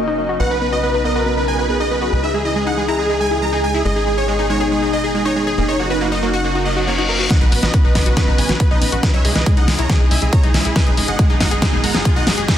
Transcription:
Already playing: F#1 C#3 F#3 A#3 D#4 D#5
0.08 D#4
0.18 A#3
0.29 F#4
0.40 B1 B3 B4 F#5
0.51 D#4 B4
0.61 B3 B4
0.72 F#4 D#5
0.83 B3 B4
0.94 D#4 B4
1.04 B3 A#4 D#5
1.15 F#4 B4
1.26 B3 B4
1.37 D#4 B4
1.48 B3 G#5
1.59 F#4 B4
1.69 B3 G#4 B4
1.80 D#4 D#5
1.91 B3 B4
2.02 F#4 B4
2.12 C#2 E3 G#3 B4
2.23 D#4 E5
2.34 G#3 G#4
2.45 E4 D#5
2.56 G#3 G#4
2.66 D#4 F#5
2.77 G#3 G#4
2.88 E4 A#5
2.99 G#3 G#4
3.10 D#4 G#4
3.20 G#3 G#5
3.31 E4 G#4
3.42 G#3 A#5
3.53 D#4 G#4
3.64 G#3 G#5
3.74 E4 G#4
3.85 G#1 B2 D#3 G#3 D#4 G#4 D#5
3.96 D#4 G#4
4.07 G#3 G#4
4.17 G#4 C#5
4.28 G#3 G#4
4.39 D#4 G#4
4.50 G#3 D#4 C#5
4.60 G#4
4.71 G#3 G#4
4.82 D#4 G#4
4.93 G#3 D#5
5.04 G#4
5.14 G#3 D#4 G#4
5.25 D#4 C#5
5.36 G#3 G#4
5.47 G#4
5.58 F#1 C#3 F#3 A#3 G#4
5.68 D#4 C#5
5.79 A#3 F#4
5.90 F#4 B4
6.01 A#3 F#4
6.12 D#4 D#5
6.22 A#3 F#4
6.33 F#4 F#5
6.44 A#3 F#4, reverse cymbal
6.55 D#4 F#4
6.65 A#3 D#5
6.76 F#4
6.87 A#3 C#5
6.98 D#4 F#4
7.09 A#3 A#4
7.20 F#4
7.30 C#3 F#3 B3 D#4 D#5 F#5, kick, snare, closed hi-hat, riser
7.41 B1 D#4 B4, closed hi-hat
7.52 B1 B3 B4, open hi-hat
7.63 B1 F#4 B4 D#5, snare, closed hi-hat
7.73 B3 B4, kick, closed hi-hat
7.84 B1 D#4 B4
7.95 B1 B3 B4 D#5, kick, snare, open hi-hat
8.06 B1 F#4 B4, closed hi-hat
8.17 B3 B4, kick, snare, closed hi-hat
8.27 B1 D#4 B4
8.38 B1 B3 B4 G#5, open hi-hat
8.49 B1 F#4 B4, snare, closed hi-hat
8.60 B3 B4, kick, closed hi-hat
8.71 B1 D#4 B4 D#5
8.81 B1 B3 B4, open hi-hat
8.92 B1 F#4 B4, closed hi-hat
9.03 E3 G#3 B4, kick, snare, closed hi-hat
9.14 C#2 D#4 C#5 E5, closed hi-hat
9.25 C#2 G#3 G#4, open hi-hat
9.35 C#2 E4 B4 D#5, snare, closed hi-hat
9.46 G#3 G#4, kick, closed hi-hat
9.57 C#2 D#4 D#5 F#5, closed hi-hat
9.68 C#2 G#3 G#4, snare, open hi-hat
9.79 C#2 E4 C#5 A#5, closed hi-hat
9.89 G#3 G#4, kick, snare, closed hi-hat
10.00 C#2 D#4 G#4
10.11 C#2 G#3 E5 G#5, open hi-hat
10.22 C#2 E4 G#4, closed hi-hat
10.33 G#3 C#5 A#5, kick, closed hi-hat
10.43 C#2 D#4 G#4, closed hi-hat
10.54 C#2 G#3 E5 G#5, snare, open hi-hat
10.65 C#2 E4 G#4, closed hi-hat
10.76 B2 D#3 G#3 D#4 B4 G#5, kick, snare, closed hi-hat
10.86 G#1 D#4 G#4, closed hi-hat
10.97 G#1 G#3 G#4, open hi-hat
11.08 G#1 G#4 D#5 F#5, closed hi-hat
11.19 G#3 G#4, kick, closed hi-hat
11.30 G#1 D#4 G#4
11.40 G#1 G#3 D#5 F#5, kick, snare, open hi-hat
11.51 G#1 G#4, closed hi-hat
11.62 G#3 G#4, kick, snare, closed hi-hat
11.73 G#1 D#4 G#4
11.83 G#1 G#3 F#5 A#5, open hi-hat
11.94 G#1 G#4, snare, closed hi-hat
12.05 G#3 G#4, kick, closed hi-hat
12.16 G#1 D#4 D#5 F#5
12.27 G#1 G#3 G#4, snare, open hi-hat
12.38 G#1 G#4, closed hi-hat
12.48 C#3 F#3 A#3 G#4, kick, snare, closed hi-hat

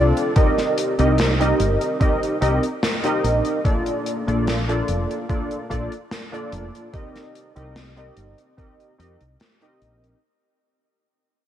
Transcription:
Already playing: C2 C4 D4 F4 A4 D5
0.17 closed hi-hat
0.36 C4 D#4 G4 A#4 D#5, kick, closed hi-hat
0.58 snare, closed hi-hat
0.78 closed hi-hat
0.98 C2 C4 D#4 G4 A#4 D#5, closed hi-hat
1.18 snare, closed hi-hat
1.40 C4 D#4 G4 A#4 D#5, closed hi-hat
1.60 G1, closed hi-hat
1.81 closed hi-hat
2.00 C4 D#4 G4 A#4 D#5, kick, closed hi-hat
2.23 closed hi-hat
2.41 C2 C4 D#4 G4 A#4 D#5, closed hi-hat
2.63 closed hi-hat
2.83 snare, closed hi-hat
3.04 C4 D#4 G4 A#4 D#5, closed hi-hat
3.24 A#1, closed hi-hat
3.45 closed hi-hat
3.64 A#3 D4 F4 A4 D5, kick, closed hi-hat
3.86 closed hi-hat
4.06 closed hi-hat
4.27 A#1 A#3 D4 F4 A4 D5, closed hi-hat
4.47 snare, closed hi-hat
4.68 A#3 D4 F4 A4 D5, closed hi-hat
4.88 F1, closed hi-hat
5.11 closed hi-hat
5.29 A#3 D4 F4 A4 D5, kick, closed hi-hat
5.51 closed hi-hat
5.70 A#1 A#3 D4 F4 A4 D5, kick, closed hi-hat
5.92 closed hi-hat
6.12 snare, closed hi-hat
6.32 A#3 D4 F4 A4 D5, closed hi-hat
6.53 F1, closed hi-hat
6.75 closed hi-hat
6.93 C4 D#4 G4 A#4 D#5, kick, closed hi-hat
7.16 snare, closed hi-hat
7.35 closed hi-hat
7.56 C2 C4 D#4 G4 A#4 D#5, closed hi-hat
7.76 snare, closed hi-hat
7.96 C4 D#4 G4 A#4 D#5, closed hi-hat
8.17 G1, closed hi-hat
8.38 closed hi-hat
8.57 C4 D#4 G4 A#4 D#5, kick, closed hi-hat
8.80 closed hi-hat
8.98 F2 C4 D#4 G4 A#4 D#5, closed hi-hat
9.21 C2, closed hi-hat
9.40 snare, closed hi-hat
9.61 C4 D#4 G4 A#4 D#5, closed hi-hat
9.82 A#1, closed hi-hat
10.04 closed hi-hat

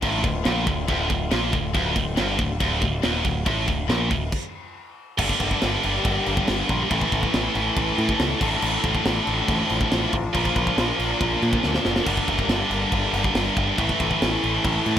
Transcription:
Already playing: D3 F3 A3 F4
0.01 A1 A2, kick, crash
0.23 D1 D2, kick, crash
0.44 A#1 A#2, snare, crash
0.66 D1 D2, kick, crash
0.88 D1 D2, kick, crash
1.09 D1 D2, kick, crash
1.31 A#1 A#2, snare, crash
1.52 D1 D2, kick, crash
1.73 D1 D2 G3, kick, crash
1.95 D1 D2, kick, crash
2.16 G1 G2, snare, crash
2.38 D1 D2, kick, crash
2.60 D1 D2, kick, crash
2.82 D1 D2, kick, crash
3.02 D#1 D#2, snare, crash
3.24 D1 D2, kick, crash
3.46 A1 A2, kick, crash
3.67 D1 D2, kick, crash
3.88 A#1 A#2, snare, crash
4.10 D1 D2, kick, crash
4.32 kick, crash
5.18 G1 G2 D3 G3 A#3 G4, kick, crash
5.26 G2 D3, kick
5.33 G2 D3
5.40 G1 G2 D3, kick, crash
5.50 G2 D3, kick
5.57 G2 D3
5.62 G1 G2 D3, snare, crash
5.73 G2 D3
5.81 G1 G2 D3, crash
5.88 G2 D3
5.97 G2 D3
6.03 G1 G2 D3, kick, crash
6.12 G2 D3
6.20 G2 D3
6.26 G1 G2 D3, crash
6.35 G2 D3, kick
6.42 G2 D3
6.48 G1 G2 D3, snare, crash
6.59 G2 D3
6.67 A#1 G2 D3, kick, crash
6.74 G2 D3
6.82 G2 D3
6.90 A1 A2 E3 A3 C#4 A4, kick, crash
6.94 E3 A3
6.98 A2, kick
7.05 A2 E3
7.12 A1 A2 E3, kick, crash
7.20 A2 E3, kick
7.28 A2 E3
7.34 A1 A2 E3, snare, crash
7.42 A2 E3
7.51 A2 E3
7.55 A1 E3, crash
7.61 A2
7.66 A2 E3
7.74 A1 A2 E3, kick, crash
7.81 A2 E3
7.88 E3
7.92 A2
7.97 A2 E3, crash
8.03 E3
8.08 A2 E3, kick
8.15 A2 E3
8.19 C#2 A2, snare, crash
8.26 E3
8.31 A2 E3
8.40 A1 D2 A2 D3 F3 D4, kick, crash
8.47 D2 A2
8.55 D2 A2
8.62 A1 D2 A2, crash
8.70 D2 A2
8.79 D2 A2
8.84 A1 D2 A2, kick, crash
8.95 D2 A2, kick
9.02 A1 D2 A2, snare, crash
9.10 D2 A2
9.18 D2 A2
9.27 A1 D2 A2, crash
9.33 D2 A2
9.41 D2 A2
9.48 A1 D2 A2, kick, crash
9.57 D2 A2
9.65 D2 A2
9.70 A1 D2, crash
9.74 A2
9.81 D2 A2, kick
9.89 A1 D2 A2, snare, crash
9.96 D2 A2
10.04 D2 A2
10.13 A1, kick, crash
10.33 A#1 A#2 F3 A#3 A#4, kick, crash
10.41 A#2 F3
10.45 A#2, kick
10.51 F3
10.56 A#1 A#2 F3, kick, crash
10.65 A#2 F3, kick
10.72 A#2 F3
10.77 A#1 A#2, snare, crash
10.82 F3
10.89 A#2 F3
10.96 A#1 A#2 F3, crash
11.04 A#2 F3
11.12 A#2 F3
11.19 A#1 A#2 F3, kick, crash
11.27 A#2 F3
11.35 A#2 F3
11.42 A#2 F3, crash
11.50 A#2 F3, kick
11.59 A#2 F3
11.63 D2 A#2 F3, snare
11.74 A#2 F3, snare
11.82 F#1 A#2 F3, snare
11.90 A#2 F3
11.96 A#2 F3, snare
12.05 G1 G2 D3 G3, kick, splash, crash
12.13 G2 D3, kick
12.21 G2 D3
12.28 G1 G2 D3, kick, crash
12.37 G2 D3, kick
12.45 G1 G2 D3
12.49 G2 D3, snare, crash
12.60 G2 D3
12.67 G1 G2 D3, crash
12.75 G2 D3
12.84 G2 D3
12.91 G1 G2 D3, kick, crash
12.99 G2 D3
13.07 G2 D3
13.13 G1 G2 D3, crash
13.23 G2 D3, kick
13.30 G2 D3
13.35 G1 G2 D3, snare, crash
13.46 G2 D3
13.54 G1 G2 D3, kick, crash
13.62 G2 D3
13.70 G2 D3
13.77 A1 A2 E3 A3 C#4 A4, kick, crash
13.81 A2 A3
13.86 E3, kick
13.93 A2 E3
14.00 A1 A2 E3, kick, crash
14.08 A2 E3, kick
14.15 A2 E3
14.22 A1 A2 E3, snare, crash
14.30 A2 E3
14.38 A2 E3
14.44 A1 E3, crash
14.48 A2
14.54 A2 E3
14.60 A2 E3
14.65 A1, kick, crash
14.69 A2 E3
14.76 A2 E3
14.83 A2 E3, crash
14.88 A2 E3

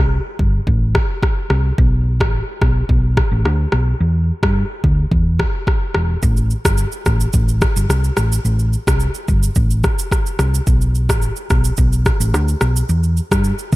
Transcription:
0.00 C2
0.39 G1, kick
0.67 A1, kick
0.95 kick, cross-stick
1.23 kick, cross-stick
1.50 C2, cross-stick
1.78 B1, kick
2.20 A1, kick, cross-stick
2.62 B1, kick, cross-stick
2.89 B1, kick
3.17 kick, cross-stick
3.32 A1
3.45 D2, cross-stick
3.72 B1, cross-stick
4.00 E2
4.43 G2, kick, cross-stick
4.84 D2, kick
5.11 E2, kick
5.39 kick, cross-stick
5.67 kick, cross-stick
5.95 E1, cross-stick
6.22 A1, kick, shaker
6.37 shaker
6.50 shaker
6.65 G1, kick, cross-stick, shaker
6.78 shaker
6.92 shaker
7.06 A1, kick, cross-stick, shaker
7.20 shaker
7.33 A1, kick, shaker
7.48 shaker
7.61 kick, cross-stick, shaker
7.76 G1, shaker
7.89 C2, cross-stick, shaker
8.04 shaker
8.17 A1, cross-stick, shaker
8.32 shaker
8.45 A1, shaker
8.59 shaker
8.73 shaker
8.87 C2, kick, cross-stick, shaker
9.00 shaker
9.14 shaker
9.28 G1, kick, shaker
9.43 shaker
9.55 A1, kick, shaker
9.70 shaker
9.84 kick, cross-stick, shaker
9.99 shaker
10.12 kick, cross-stick, shaker
10.26 shaker
10.39 C2, cross-stick, shaker
10.54 shaker
10.67 B1, kick, shaker
10.81 shaker
10.95 shaker
11.09 A1, kick, cross-stick, shaker
11.22 shaker
11.36 shaker
11.50 B1, kick, cross-stick, shaker
11.64 shaker
11.77 B1, kick, shaker
11.93 shaker
12.05 kick, cross-stick, shaker
12.20 A1, shaker
12.34 D2, cross-stick, shaker
12.48 shaker
12.61 B1, cross-stick, shaker
12.76 shaker
12.89 E2, shaker
13.03 shaker
13.17 shaker
13.31 G2, kick, cross-stick, shaker
13.44 shaker
13.59 shaker
13.72 D2, kick, shaker

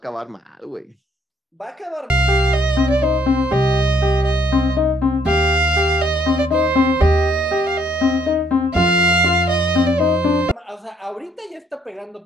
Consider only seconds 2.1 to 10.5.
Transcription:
Already playing: C2 F5
2.28 G4
2.53 D#5
2.77 C4
2.90 D5
3.02 D#4 C5
3.26 C4
3.51 C2 G4 D#5
4.02 G4
4.25 D#5
4.52 C4
4.76 D#4
5.02 C4
5.25 D#2 G4 F5
5.76 G4
6.01 D#5
6.26 C4
6.39 D5
6.50 D#4 C5
6.75 C4
7.00 D#2 G4 D#5
7.51 G4
7.68 F5
7.77 D#5
8.01 C4
8.26 D#4
8.51 C4
8.74 F2 F4 F5
9.24 F4
9.50 D#5
9.75 C4
9.86 D5
9.99 D#4 C5
10.24 D4

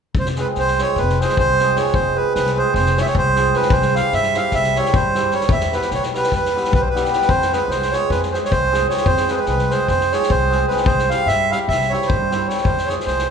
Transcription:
0.15 F1, kick
0.19 C5
0.26 snare
0.36 G#3 C4 F4 G#4, snare
0.40 B4
0.55 C2, snare
0.59 C5
0.67 snare
0.78 G#3 C4 F4 G#4 C#5, snare
0.96 F1 B4, kick, snare
1.09 snare
1.20 G#3 C4 F4 G#4 C5, snare
1.29 snare
1.37 C2 C5, kick
1.58 G#3 C4 F4 G#4, snare
1.76 G#3 C4 F4 G#4 C#5, snare
1.86 snare
1.94 F1 C5, kick
2.15 G#3 C4 F4 G#4 B4
2.35 C2 B4, snare
2.46 snare
2.55 G#3 C4 F4 G#4 C5
2.74 F1 C5, kick, snare
2.86 snare
2.97 G#3 C4 F4 G#4 C#5, snare
3.02 E5
3.06 C#5, snare
3.15 C2 C5, kick
3.36 G#3 C4 F4 G#4, snare
3.54 G#3 C4 F4 G#4 B4, snare
3.62 snare
3.70 C2 C5, kick
3.82 snare
3.93 G3 C4 E4 G4 F5, snare
4.12 G2 E5, snare
4.23 snare
4.34 G3 C4 E4 G4 F5, snare
4.51 C2 E5, kick, snare
4.64 snare
4.75 G3 C4 E4 G4 C#5, snare
4.85 snare
4.94 G2 C5, kick
5.15 G3 C4 E4 G4, snare
5.31 G3 C4 E4 G4 C#5, snare
5.41 snare
5.49 E2 E5, kick
5.60 snare
5.72 G3 B3 E4 G4 B4, snare
5.81 snare
5.91 B1 C#5, snare
6.03 snare
6.14 G3 B3 E4 G4 B4, snare
6.23 snare
6.32 E2 B4, kick, snare
6.45 snare
6.56 G3 B3 E4 G4, snare
6.65 snare
6.72 B1 B4, kick
6.81 C5
6.90 B4
6.94 G3 B3 E4 G4, snare
7.05 snare
7.10 G3 B3 E4 G4, snare
7.22 snare
7.28 F2 C5, kick
7.42 snare
7.52 G#3 C4 F4 G#4 B4, snare
7.68 C2 C5, snare
7.82 snare
7.92 G#3 C4 F4 G#4 C#5, snare
8.10 F2 B4, kick, snare
8.23 snare
8.32 G#3 C4 F4 G#4 C5, snare
8.45 C#5, snare
8.51 C2 C5, kick
8.72 G#3 C4 F4 G#4, snare
8.87 G#3 C4 F4 G#4 C#5, snare
8.97 snare
9.06 F2 C5, kick
9.17 snare
9.28 G#3 C4 F4 G#4 B4, snare
9.35 B4 C5
9.46 C2 B4, snare
9.58 snare
9.70 G#3 C4 F4 G#4 C5, snare
9.88 F2 C5, kick, snare
10.00 snare
10.12 G#3 C4 F4 G#4 C#5, snare
10.22 snare
10.30 C2 C5, kick
10.50 G#3 C4 F4 G#4, snare
10.68 G#3 C4 F4 G#4 B4, snare
10.77 snare
10.85 C2 C5, kick
10.99 snare
11.10 G3 C4 E4 G4 F5, snare
11.26 G2 E5, snare
11.51 G3 C4 E4 G4 F5, snare
11.68 C2 E5, kick, snare
11.82 snare
11.89 G3 C4 E4 G4 C#5, snare
12.02 snare
12.07 G2 C5, kick
12.30 G3 C4 E4 G4, snare
12.47 G3 C4 E4 G4 C#5, snare
12.57 snare
12.65 F2 C5, kick
12.78 snare
12.86 G#3 C4 F4 G#4 C#5, snare
13.00 snare
13.06 C2 C5, snare
13.19 snare

